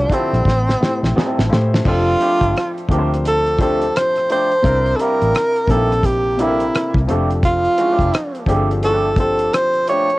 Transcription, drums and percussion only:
0.10 kick, closed hi-hat
0.34 cross-stick, closed hi-hat
0.45 kick, snare
0.69 snare
0.83 snare
1.04 snare
1.18 snare
1.39 snare
1.53 snare
1.74 snare
1.85 kick, crash
2.21 closed hi-hat
2.41 kick, closed hi-hat
2.57 cross-stick, closed hi-hat
2.78 closed hi-hat
2.89 kick, closed hi-hat
3.14 cross-stick, closed hi-hat
3.25 closed hi-hat
3.46 closed hi-hat
3.59 kick, closed hi-hat
3.82 closed hi-hat
3.96 cross-stick, closed hi-hat
4.16 cross-stick, closed hi-hat
4.30 closed hi-hat
4.52 closed hi-hat
4.64 kick, closed hi-hat
4.86 closed hi-hat
4.99 closed hi-hat
5.22 closed hi-hat
5.35 cross-stick, closed hi-hat
5.56 closed hi-hat
5.67 kick, closed hi-hat
5.92 cross-stick, closed hi-hat
6.03 kick, closed hi-hat
6.39 closed hi-hat
6.60 closed hi-hat
6.75 cross-stick, closed hi-hat
6.94 kick, cross-stick
7.09 closed hi-hat
7.30 closed hi-hat
7.43 kick, closed hi-hat
7.65 closed hi-hat
7.78 closed hi-hat
7.99 kick, closed hi-hat
8.14 cross-stick, closed hi-hat
8.35 closed hi-hat
8.46 kick, closed hi-hat
8.71 closed hi-hat
8.83 closed hi-hat
9.16 kick, closed hi-hat
9.39 closed hi-hat
9.53 cross-stick, closed hi-hat
9.74 closed hi-hat
9.88 closed hi-hat
10.10 closed hi-hat

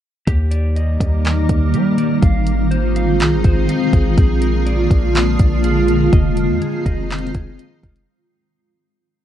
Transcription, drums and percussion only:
0.27 kick, closed hi-hat
0.51 closed hi-hat
0.76 closed hi-hat
1.00 kick, closed hi-hat
1.25 clap, closed hi-hat
1.49 kick, closed hi-hat
1.74 closed hi-hat
1.98 closed hi-hat
2.22 kick, closed hi-hat
2.47 closed hi-hat
2.71 closed hi-hat
2.96 closed hi-hat
3.20 clap, closed hi-hat
3.44 kick, closed hi-hat
3.69 closed hi-hat
3.93 kick, closed hi-hat
4.18 kick, closed hi-hat
4.42 closed hi-hat
4.67 closed hi-hat
4.91 kick, closed hi-hat
5.15 clap, closed hi-hat
5.39 kick, closed hi-hat
5.64 closed hi-hat
5.88 closed hi-hat
6.13 kick, closed hi-hat
6.37 closed hi-hat
6.62 closed hi-hat
6.86 kick, closed hi-hat
7.10 clap, closed hi-hat
7.18 closed hi-hat
7.27 closed hi-hat
7.34 kick, closed hi-hat
7.59 closed hi-hat
7.83 kick, closed hi-hat
7.96 closed hi-hat

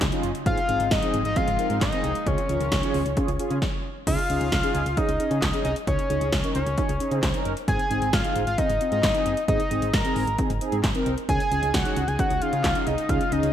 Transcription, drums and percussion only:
0.01 kick, snare, clap, closed hi-hat
0.12 closed hi-hat
0.23 closed hi-hat
0.35 closed hi-hat
0.46 kick, closed hi-hat
0.57 closed hi-hat
0.69 closed hi-hat
0.80 closed hi-hat
0.91 kick, snare, closed hi-hat
1.02 closed hi-hat
1.14 closed hi-hat
1.25 closed hi-hat
1.36 kick, closed hi-hat
1.48 closed hi-hat
1.59 closed hi-hat
1.70 closed hi-hat
1.81 kick, snare, clap, closed hi-hat
1.92 closed hi-hat
2.04 closed hi-hat
2.15 closed hi-hat
2.27 kick, closed hi-hat
2.38 closed hi-hat
2.49 closed hi-hat
2.60 closed hi-hat
2.72 kick, snare, closed hi-hat
2.83 closed hi-hat
2.94 open hi-hat
3.06 closed hi-hat
3.17 kick, closed hi-hat
3.28 closed hi-hat
3.39 closed hi-hat
3.51 closed hi-hat
3.62 kick, snare
4.07 kick, closed hi-hat, crash
4.18 closed hi-hat
4.30 closed hi-hat
4.41 closed hi-hat
4.52 kick, snare, closed hi-hat
4.63 closed hi-hat
4.75 closed hi-hat
4.86 closed hi-hat
4.97 kick, closed hi-hat
5.09 closed hi-hat
5.20 closed hi-hat
5.31 closed hi-hat
5.42 kick, snare, clap, closed hi-hat
5.54 closed hi-hat
5.65 closed hi-hat
5.76 closed hi-hat
5.87 kick, closed hi-hat
5.99 closed hi-hat
6.10 closed hi-hat
6.21 closed hi-hat
6.32 kick, snare, closed hi-hat
6.44 closed hi-hat
6.55 closed hi-hat
6.66 closed hi-hat
6.78 kick, closed hi-hat
6.89 closed hi-hat
7.00 closed hi-hat
7.11 closed hi-hat
7.23 kick, snare, clap, closed hi-hat
7.34 closed hi-hat
7.45 closed hi-hat
7.57 closed hi-hat
7.68 kick, closed hi-hat
7.79 closed hi-hat
7.91 closed hi-hat
8.02 closed hi-hat
8.13 kick, snare, closed hi-hat
8.24 closed hi-hat
8.36 closed hi-hat
8.47 closed hi-hat
8.58 kick, closed hi-hat
8.70 closed hi-hat
8.81 closed hi-hat
8.92 closed hi-hat
9.03 kick, snare, clap, closed hi-hat
9.15 closed hi-hat
9.26 closed hi-hat
9.37 closed hi-hat
9.48 kick, closed hi-hat
9.60 closed hi-hat
9.71 closed hi-hat
9.82 closed hi-hat
9.94 kick, snare, closed hi-hat
10.05 closed hi-hat
10.16 open hi-hat
10.27 closed hi-hat
10.38 kick, closed hi-hat
10.50 closed hi-hat
10.61 closed hi-hat
10.72 closed hi-hat
10.84 kick, snare, clap, closed hi-hat
10.95 closed hi-hat
11.06 closed hi-hat
11.18 closed hi-hat
11.29 kick, closed hi-hat
11.40 closed hi-hat
11.52 closed hi-hat
11.63 closed hi-hat
11.74 kick, snare, closed hi-hat
11.85 closed hi-hat
11.97 closed hi-hat
12.08 closed hi-hat
12.19 kick, closed hi-hat
12.30 closed hi-hat
12.42 closed hi-hat
12.53 closed hi-hat
12.64 kick, snare, clap, closed hi-hat
12.75 closed hi-hat
12.87 closed hi-hat
12.98 closed hi-hat
13.09 kick, closed hi-hat
13.21 closed hi-hat
13.32 closed hi-hat
13.43 closed hi-hat

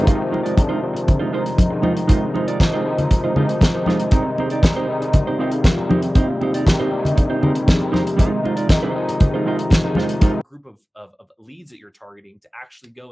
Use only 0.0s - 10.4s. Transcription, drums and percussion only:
0.07 kick, closed hi-hat, muted conga
0.34 muted conga
0.46 closed hi-hat
0.58 kick, closed hi-hat, high conga
0.97 closed hi-hat
1.08 kick, closed hi-hat, muted conga, low conga
1.46 closed hi-hat
1.58 kick, closed hi-hat, high conga
1.83 high conga
1.97 closed hi-hat
2.09 kick, closed hi-hat, muted conga
2.36 muted conga
2.48 closed hi-hat
2.60 kick, snare, closed hi-hat, high conga
2.98 closed hi-hat, low conga
3.11 kick, closed hi-hat, muted conga
3.36 low conga
3.49 closed hi-hat
3.61 kick, snare, closed hi-hat, high conga
3.86 snare, high conga
4.00 closed hi-hat
4.11 kick, closed hi-hat, muted conga
4.38 muted conga
4.50 closed hi-hat
4.63 kick, snare, closed hi-hat, high conga
5.02 closed hi-hat
5.13 kick, closed hi-hat, muted conga, low conga
5.51 closed hi-hat
5.64 kick, snare, closed hi-hat, high conga
5.91 high conga
6.02 closed hi-hat
6.15 kick, closed hi-hat, muted conga
6.41 muted conga
6.54 closed hi-hat
6.67 kick, snare, closed hi-hat, high conga
7.05 closed hi-hat, low conga
7.18 kick, closed hi-hat, muted conga
7.43 low conga
7.55 closed hi-hat
7.68 kick, snare, closed hi-hat, high conga
7.94 snare, high conga
8.07 closed hi-hat
8.19 kick, closed hi-hat, muted conga
8.46 muted conga
8.57 closed hi-hat
8.69 kick, snare, closed hi-hat, high conga
9.09 closed hi-hat
9.20 kick, closed hi-hat, muted conga, low conga
9.59 closed hi-hat
9.70 kick, snare, closed hi-hat, high conga
9.95 snare, high conga
10.09 closed hi-hat
10.21 kick, closed hi-hat, muted conga

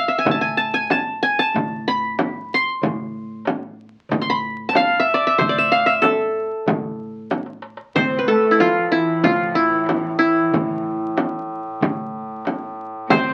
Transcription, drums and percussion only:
0.25 darbuka dum, frame drum
0.59 darbuka ka
0.90 darbuka tek, frame drum
1.55 darbuka dum, frame drum
1.71 darbuka ka
2.19 darbuka tek, frame drum
2.34 darbuka ka
2.82 darbuka dum, frame drum
2.99 darbuka ka
3.15 darbuka ka
3.45 darbuka tek, frame drum
4.09 darbuka dum, frame drum
4.26 darbuka ka
4.43 darbuka ka
4.73 darbuka tek, frame drum
4.91 darbuka ka
5.38 darbuka dum, frame drum
5.54 darbuka ka
5.71 darbuka ka
6.02 darbuka tek, frame drum
6.52 darbuka ka
6.66 darbuka dum, frame drum
6.82 darbuka ka
6.99 darbuka ka
7.31 darbuka tek, frame drum
7.46 darbuka ka
7.62 darbuka tek
7.77 darbuka ka
7.95 darbuka dum, frame drum
8.59 darbuka tek, frame drum
9.24 frame drum, darbuka dum
9.39 darbuka ka
9.86 darbuka tek, frame drum
10.51 darbuka dum, frame drum
11.17 darbuka tek, frame drum
11.64 darbuka ka
11.80 darbuka dum, frame drum
11.96 darbuka ka
12.45 darbuka tek, frame drum
12.62 darbuka ka
12.93 darbuka ka
13.09 darbuka dum, frame drum

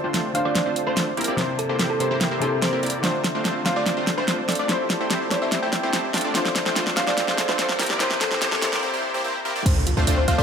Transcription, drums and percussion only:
0.14 snare, closed hi-hat
0.35 closed hi-hat
0.55 snare, closed hi-hat
0.76 closed hi-hat
0.97 snare, closed hi-hat
1.17 closed hi-hat
1.21 closed hi-hat
1.24 closed hi-hat
1.38 snare, closed hi-hat
1.59 closed hi-hat
1.79 snare, closed hi-hat
2.00 closed hi-hat
2.21 snare, closed hi-hat
2.42 closed hi-hat
2.62 snare, closed hi-hat
2.83 closed hi-hat
2.86 closed hi-hat
2.90 closed hi-hat
3.04 snare, closed hi-hat
3.24 snare, closed hi-hat
3.45 snare, closed hi-hat
3.66 snare, closed hi-hat
3.86 snare, closed hi-hat
4.07 snare, closed hi-hat
4.28 snare, closed hi-hat
4.49 snare, closed hi-hat, open hi-hat
4.55 closed hi-hat
4.69 snare, closed hi-hat
4.90 snare, closed hi-hat
5.10 snare, closed hi-hat
5.31 snare, closed hi-hat
5.52 snare, closed hi-hat
5.73 snare, closed hi-hat
5.93 snare, closed hi-hat
6.14 snare, closed hi-hat, open hi-hat
6.21 closed hi-hat
6.35 snare, closed hi-hat
6.45 snare
6.56 snare, closed hi-hat
6.66 snare
6.76 snare, closed hi-hat
6.87 snare
6.97 snare, closed hi-hat
7.07 snare
7.18 snare, closed hi-hat
7.28 snare
7.38 snare, closed hi-hat
7.49 snare
7.59 snare, closed hi-hat
7.69 snare
7.79 snare, closed hi-hat, open hi-hat
7.86 snare, closed hi-hat
8.00 snare, closed hi-hat
8.11 snare
8.21 snare, closed hi-hat
8.31 snare
8.42 snare, closed hi-hat
8.52 snare
8.62 snare, closed hi-hat
8.73 snare
9.66 kick, closed hi-hat, crash
9.87 closed hi-hat
10.07 closed hi-hat
10.28 closed hi-hat

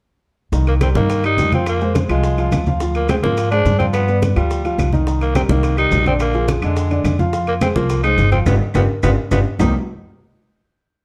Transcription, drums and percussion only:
0.53 high bongo, high conga, maracas
0.67 high bongo, high conga, high timbale, maracas
0.81 high bongo, high conga, high timbale, claves, maracas
0.95 high bongo, high conga, maracas
1.10 high bongo, high conga, high timbale, maracas
1.24 high bongo, high conga, high timbale, claves, maracas
1.38 high bongo, low bongo, high conga, low timbale, maracas
1.52 high conga, high timbale, maracas
1.66 high bongo, high conga, high timbale, claves, maracas
1.81 high bongo, high conga, maracas
1.95 high bongo, high conga, high timbale, maracas
2.09 high bongo, high conga, high timbale, claves, maracas
2.24 high bongo, high conga, maracas
2.38 high bongo, high conga, high timbale, maracas
2.52 high bongo, low bongo, high conga, high timbale, claves, maracas
2.66 high conga, maracas
2.80 high bongo, high conga, maracas
2.94 high bongo, high conga, high timbale, maracas
3.09 high bongo, high conga, high timbale, claves, maracas
3.23 high conga, maracas
3.37 high bongo, high conga, high timbale, maracas
3.51 high bongo, high conga, high timbale, claves, maracas
3.66 high bongo, low bongo, high conga, maracas
3.79 high conga, high timbale, maracas
3.93 high bongo, high conga, high timbale, claves, maracas
4.08 high bongo, high conga, maracas
4.22 high bongo, high conga, high timbale, maracas
4.36 high bongo, high conga, high timbale, claves, maracas
4.51 high bongo, high conga, maracas
4.65 high bongo, high conga, high timbale, maracas
4.78 high bongo, low bongo, high conga, high timbale, claves, maracas
4.93 high conga, maracas
5.07 high bongo, high conga, maracas
5.21 high bongo, high conga, high timbale, maracas
5.35 high bongo, high conga, high timbale, claves, maracas
5.49 high bongo, high conga, maracas
5.63 high bongo, high conga, high timbale, maracas
5.77 high bongo, high conga, high timbale, claves, maracas
5.91 high bongo, low bongo, high conga, low timbale, maracas
6.05 high conga, high timbale, maracas
6.20 high bongo, high conga, high timbale, claves, maracas
6.34 high bongo, high conga, maracas
6.48 high bongo, high conga, high timbale, maracas
6.62 high bongo, high conga, high timbale, claves, maracas
6.76 high bongo, high conga, maracas
6.91 high bongo, high conga, high timbale, maracas
7.05 high bongo, low bongo, high conga, high timbale, claves, maracas
7.19 high conga, maracas
7.33 high bongo, high conga, maracas
7.47 high bongo, high conga, high timbale, maracas
7.61 high bongo, high conga, high timbale, claves, maracas
7.76 high bongo, high conga, maracas
7.90 high bongo, high conga, high timbale, maracas
8.04 high bongo, high conga, high timbale, claves, maracas
8.18 high bongo, low bongo, high conga, maracas
8.32 high conga, high timbale, maracas
8.46 low bongo, high conga, high timbale, claves, maracas
8.74 low bongo, high conga, high timbale, claves, maracas
9.03 low bongo, high conga, high timbale, claves, maracas
9.31 low bongo, high conga, high timbale, claves, maracas
9.60 low bongo, low conga, low timbale, claves, maracas

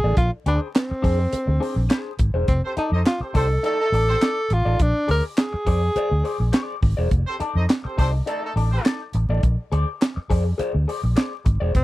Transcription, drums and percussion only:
0.17 kick, closed hi-hat
0.46 closed hi-hat
0.75 snare, clap, closed hi-hat
1.04 kick, open hi-hat
1.33 closed hi-hat
1.63 open hi-hat
1.90 snare, clap, closed hi-hat
2.19 kick, closed hi-hat
2.48 kick, closed hi-hat
2.77 closed hi-hat
3.06 snare, clap, closed hi-hat
3.35 kick, open hi-hat
3.64 closed hi-hat
3.94 open hi-hat
4.21 snare, clap, closed hi-hat
4.50 closed hi-hat
4.79 kick, closed hi-hat
5.09 open hi-hat
5.37 snare, clap, closed hi-hat
5.67 kick, open hi-hat
5.96 closed hi-hat
6.25 open hi-hat
6.53 snare, clap, closed hi-hat
6.82 kick, open hi-hat
7.11 kick, closed hi-hat
7.40 closed hi-hat
7.70 snare, clap, closed hi-hat
7.98 kick, open hi-hat
8.27 closed hi-hat
8.57 open hi-hat
8.85 snare, clap, closed hi-hat
9.13 closed hi-hat
9.43 kick, closed hi-hat
9.72 closed hi-hat
10.02 snare, clap, closed hi-hat
10.30 kick, open hi-hat
10.59 closed hi-hat
10.89 open hi-hat
11.17 snare, clap, closed hi-hat
11.46 kick, closed hi-hat
11.75 kick, closed hi-hat

